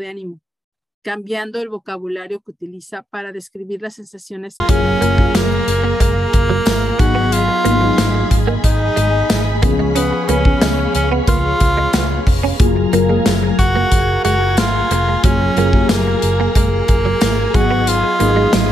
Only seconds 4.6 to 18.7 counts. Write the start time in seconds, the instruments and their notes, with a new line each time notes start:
Already playing: tenor saxophone F4, string machine G#4 F5 G#5 A#5
4.69 fingered electric bass F#1, fm electric piano F#3 A#3 F4 G#4, clean electric guitar F#3, tenor saxophone C#4, kick, closed hi-hat
4.85 muted clean electric guitar stroke
5.01 fingered electric bass F#1, fm electric piano F#3 A#3 F4 A#4, clean electric guitar A#3, closed hi-hat
5.18 fm electric piano F#3 A#3 F4 G#4, kick
5.34 fingered electric bass F#1, clean electric guitar F#3, tenor saxophone A#3, snare, closed hi-hat, tambourine
5.51 muted clean electric guitar stroke
5.67 fingered electric bass F#1, closed hi-hat
5.84 clean electric guitar A#3
6.00 fingered electric bass F#1, clean electric guitar G#3, tenor saxophone A#3, kick, closed hi-hat
6.33 fingered electric bass F#1, muted clean electric guitar stroke, kick, closed hi-hat
6.50 clean electric guitar F#3
6.66 fingered electric bass G#1, clean electric guitar A#3, snare, closed hi-hat, tambourine
6.99 fingered electric bass G#1, fm electric piano F#3 B3 D#4 G#4, tenor saxophone F#4, string machine G#4 D#5 G#5 B5, muted clean electric guitar stroke, kick, closed hi-hat
7.15 clean electric guitar B3
7.32 tenor saxophone F4, closed hi-hat
7.48 muted clean electric guitar stroke
7.65 fingered electric bass G#1, fm electric piano F#3 B3 D#4 G#4, clean electric guitar A#3, closed hi-hat
7.81 fm electric piano F#3 B3 D#4 G#4, clean electric guitar G#3
7.98 fingered electric bass G#1, clean electric guitar F#3, snare, closed hi-hat, tambourine
8.15 muted clean electric guitar stroke
8.31 fingered electric bass G#1, kick, closed hi-hat
8.47 clean electric guitar A#3
8.64 fingered electric bass G#1, tenor saxophone D#4, kick, closed hi-hat
8.96 fingered electric bass G#1, clean electric guitar G#3, closed hi-hat
9.30 fingered electric bass G#1, muted clean electric guitar stroke, snare, closed hi-hat, tambourine
9.62 fingered electric bass C#2, fm electric piano E3 B3 C#4 G#4, clean electric guitar A#3, string machine C#5 F5, kick, closed hi-hat
9.69 fm electric piano F3
9.79 clean electric guitar G#3
9.95 tenor saxophone B3, clean electric guitar C#4, closed hi-hat
10.12 muted clean electric guitar stroke
10.28 fingered electric bass C#2, fm electric piano F3 B3 C#4 B4, clean electric guitar A#3, tenor saxophone C#4, closed hi-hat
10.45 fm electric piano F3 B3 C#4 G#4, kick
10.61 fingered electric bass C#2, clean electric guitar G#3, snare, closed hi-hat, tambourine
10.78 muted clean electric guitar stroke
10.95 fingered electric bass C#2, tenor saxophone C#4, closed hi-hat
11.12 clean electric guitar B3
11.27 fingered electric bass C#2, clean electric guitar A#3, tenor saxophone F4, kick, closed hi-hat
11.60 fingered electric bass C#2, muted clean electric guitar stroke, kick, closed hi-hat
11.77 clean electric guitar G#3
11.93 fingered electric bass C#2, clean electric guitar B3, snare, closed hi-hat, tambourine
12.27 fingered electric bass F1, muted clean electric guitar stroke, kick, open hi-hat
12.43 clean electric guitar C#4
12.59 fingered electric bass F#1, fm electric piano F#3 A#3 F4 G#4, string machine G#4 G#5 A#5, kick, closed hi-hat
12.76 muted clean electric guitar stroke
12.93 fingered electric bass F#1, fm electric piano F#3 A#3 F4 A#4, clean electric guitar A#3, closed hi-hat
13.09 fm electric piano F#3 A#3 G#4 F5, clean electric guitar G#3
13.26 fingered electric bass F#1, clean electric guitar F#3, snare, closed hi-hat, tambourine
13.43 muted clean electric guitar stroke
13.59 fingered electric bass F#1, tenor saxophone F#4, kick, closed hi-hat
13.76 clean electric guitar A#3
13.91 fingered electric bass F#1, kick, closed hi-hat
14.24 fingered electric bass F#1, clean electric guitar G#3, tenor saxophone F#4, closed hi-hat
14.57 fingered electric bass G#1, tenor saxophone F4, muted clean electric guitar stroke, snare, closed hi-hat, tambourine
14.91 fingered electric bass F1, clean electric guitar A#3, closed hi-hat
15.08 clean electric guitar G#3
15.23 fingered electric bass F#1, fm electric piano F#3 A#3 F4 G#4, clean electric guitar F#3, tenor saxophone C#4, kick, closed hi-hat
15.41 muted clean electric guitar stroke
15.56 fingered electric bass F#1, fm electric piano F#3 A#3 F4 G#4, clean electric guitar A#3, closed hi-hat
15.73 fm electric piano F#3 A#3 F4 G4, kick
15.81 fm electric piano G#4
15.89 fingered electric bass F#1, clean electric guitar F#3, tenor saxophone A#3, snare, closed hi-hat, tambourine
16.07 muted clean electric guitar stroke
16.22 fingered electric bass F#1, closed hi-hat
16.40 clean electric guitar A#3
16.55 fingered electric bass F#1, clean electric guitar G#3, tenor saxophone A#3, kick, closed hi-hat
16.88 fingered electric bass F#1, muted clean electric guitar stroke, kick, closed hi-hat
17.05 clean electric guitar F#3
17.21 fingered electric bass G#1, clean electric guitar A#3, snare, closed hi-hat, tambourine
17.54 fingered electric bass G#1, fm electric piano F#3 B3 D#4 G#4, tenor saxophone F#4, string machine D#5 B5, muted clean electric guitar stroke, kick, closed hi-hat
17.71 clean electric guitar B3
17.87 tenor saxophone F4, closed hi-hat
18.03 muted clean electric guitar stroke
18.20 fingered electric bass G#1, fm electric piano F#3 B3 D#4 G#4, clean electric guitar A#3, closed hi-hat
18.36 fm electric piano F#3 B3 D#4 G#4, clean electric guitar G#3
18.53 fingered electric bass G#1, clean electric guitar F#3, snare, closed hi-hat, tambourine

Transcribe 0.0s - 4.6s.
de ánimo, cambiando el vocabulario que utiliza para describir las sensaciones